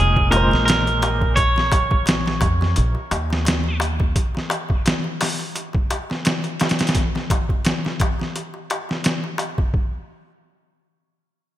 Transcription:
Already playing: A#2 G#3 G#4 C#5
0.00 F1
0.16 kick, darbuka tek
0.30 A#2 G#3 A#4, closed hi-hat, darbuka tek
0.36 C5
0.51 A#1, snare, darbuka tek
0.66 A#4, closed hi-hat, darbuka tek
0.70 snare
0.87 closed hi-hat, darbuka tek
1.02 closed hi-hat, darbuka tek
1.21 kick, darbuka tek
1.36 C#5, kick, closed hi-hat, darbuka tek
1.56 snare, darbuka tek
1.72 kick, closed hi-hat, darbuka tek
1.91 kick, darbuka tek
2.06 snare, closed hi-hat, darbuka tek
2.26 snare, darbuka tek
2.41 F2, kick, closed hi-hat, darbuka tek
2.61 snare, darbuka tek
2.76 A#1, closed hi-hat, darbuka tek
2.95 darbuka tek
3.11 D#2, closed hi-hat, darbuka tek
3.30 snare, darbuka tek
3.45 snare, closed hi-hat, darbuka tek
3.64 darbuka tek
3.80 closed hi-hat, darbuka tek
4.00 kick, darbuka tek
4.16 kick, closed hi-hat, darbuka tek
4.35 snare, darbuka tek
4.50 closed hi-hat, darbuka tek
4.69 kick, darbuka tek
4.86 snare, closed hi-hat, darbuka tek
5.04 darbuka tek
5.21 snare, open hi-hat, darbuka tek
5.39 darbuka tek
5.55 closed hi-hat, darbuka tek
5.73 kick, darbuka tek
5.90 closed hi-hat, darbuka tek
6.10 snare, darbuka tek
6.25 snare, closed hi-hat, darbuka tek
6.44 closed hi-hat, darbuka tek
6.60 snare, closed hi-hat, darbuka tek
6.69 snare, closed hi-hat
6.79 snare, closed hi-hat, darbuka tek
6.87 snare, closed hi-hat
6.95 kick, closed hi-hat, darbuka tek
7.15 snare, darbuka tek
7.30 kick, closed hi-hat, darbuka tek
7.49 kick, darbuka tek
7.65 snare, closed hi-hat, darbuka tek
7.85 snare, darbuka tek
8.00 kick, closed hi-hat, darbuka tek
8.20 snare, darbuka tek
8.36 closed hi-hat, darbuka tek
8.54 darbuka tek
8.70 closed hi-hat, darbuka tek
8.89 snare, darbuka tek
9.04 snare, closed hi-hat, darbuka tek
9.24 darbuka tek
9.38 closed hi-hat, darbuka tek
9.58 kick, darbuka tek
9.74 kick

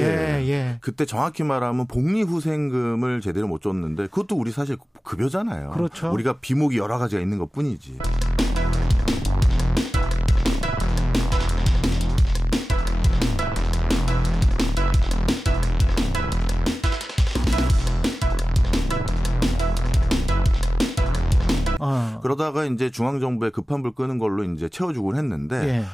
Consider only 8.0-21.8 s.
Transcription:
8.04 E1, closed hi-hat
8.13 closed hi-hat
8.22 cross-stick, closed hi-hat
8.39 E1, snare, closed hi-hat
8.56 E4 B4 E5, open hi-hat
8.73 closed hi-hat
8.82 cross-stick, closed hi-hat
8.91 kick, closed hi-hat
8.99 cross-stick, closed hi-hat
9.08 snare, closed hi-hat
9.25 F#1, closed hi-hat
9.42 E1, kick, closed hi-hat
9.51 snare
9.60 cross-stick, closed hi-hat
9.77 snare, closed hi-hat
9.85 snare
9.94 E1 E4 B4 E5, kick, closed hi-hat
10.03 closed hi-hat
10.11 cross-stick, closed hi-hat
10.28 kick, closed hi-hat
10.37 cross-stick, snare
10.46 snare, closed hi-hat
10.63 E4 B4 E5, cross-stick, closed hi-hat
10.80 E1, closed hi-hat
10.89 closed hi-hat
10.97 cross-stick, closed hi-hat
11.15 E1, snare, closed hi-hat
11.32 E4 B4 E5, kick, snare, closed hi-hat, open hi-hat
11.41 snare, closed hi-hat
11.49 closed hi-hat
11.58 cross-stick, snare
11.66 kick, snare, closed hi-hat
11.75 cross-stick, snare
11.84 snare, closed hi-hat
11.92 snare, closed hi-hat
12.01 snare, closed hi-hat
12.09 closed hi-hat
12.18 E1, kick, closed hi-hat
12.27 snare
12.35 cross-stick, closed hi-hat
12.53 snare, closed hi-hat
12.61 snare
12.70 E1 E4 B4 E5, kick, closed hi-hat
12.78 closed hi-hat
12.87 cross-stick, closed hi-hat
13.04 kick, closed hi-hat
13.13 cross-stick, snare
13.22 snare, closed hi-hat
13.39 E4 B4 E5, cross-stick, closed hi-hat
13.56 E1, closed hi-hat
13.65 closed hi-hat
13.73 cross-stick, closed hi-hat
13.91 E1, snare, closed hi-hat
14.08 E4 B4 E5, open hi-hat
14.25 closed hi-hat
14.34 cross-stick, closed hi-hat
14.42 kick, closed hi-hat
14.51 D#1, cross-stick, closed hi-hat
14.60 snare, closed hi-hat
14.77 F#1 E4 B4 E5, closed hi-hat
14.94 E1, kick, closed hi-hat
15.03 snare
15.11 cross-stick, closed hi-hat
15.28 snare, closed hi-hat
15.37 snare
15.46 E1 E4 B4 E5, kick, closed hi-hat
15.54 closed hi-hat
15.63 cross-stick, closed hi-hat
15.80 kick, closed hi-hat
15.89 cross-stick, snare
15.97 snare, closed hi-hat
16.15 E4 B4 E5, cross-stick, closed hi-hat
16.32 E1, closed hi-hat
16.40 closed hi-hat
16.49 cross-stick, closed hi-hat
16.66 snare, closed hi-hat
16.84 E4 B4 E5, kick, snare, closed hi-hat, open hi-hat
16.92 snare, closed hi-hat
17.01 snare, closed hi-hat
17.09 cross-stick, snare, closed hi-hat
17.18 kick, snare, closed hi-hat
17.27 cross-stick, snare, closed hi-hat
17.31 snare, closed hi-hat
17.35 B1, snare, closed hi-hat
17.44 kick, snare
17.53 E4 B4 E5, closed hi-hat
17.58 snare
17.70 E1, kick, closed hi-hat, crash
17.78 snare
17.87 cross-stick, closed hi-hat
18.04 snare, closed hi-hat
18.13 snare
18.22 E1 E4 B4 E5, kick, closed hi-hat
18.30 closed hi-hat
18.39 cross-stick, closed hi-hat
18.56 kick, closed hi-hat
18.65 cross-stick, snare
18.73 snare, closed hi-hat
18.91 E4 B4 E5, cross-stick, closed hi-hat
19.08 E1, closed hi-hat
19.16 closed hi-hat
19.25 cross-stick, closed hi-hat
19.42 E1, snare, closed hi-hat
19.59 E4 B4 E5, open hi-hat
19.77 closed hi-hat
19.85 cross-stick, closed hi-hat
19.94 kick, closed hi-hat
20.03 cross-stick, closed hi-hat
20.11 snare, closed hi-hat
20.28 F#1 E4 B4 E5, closed hi-hat
20.46 E1, kick, closed hi-hat
20.54 snare
20.63 cross-stick, closed hi-hat
20.80 snare, closed hi-hat
20.89 snare
20.97 E1 E4 B4 E5, kick, closed hi-hat
21.06 closed hi-hat
21.15 cross-stick, closed hi-hat
21.32 kick, closed hi-hat
21.40 cross-stick, snare
21.49 snare, closed hi-hat
21.66 E4 B4 E5, cross-stick, closed hi-hat

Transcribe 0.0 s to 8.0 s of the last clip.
예, 예, 예. 그때 정확히 말하면 복리후생금을 제대로 못 줬는데 그것도 우리 사실 급여잖아요. 그렇죠. 우리가 비목이 여러 가지가 있는 것뿐이지.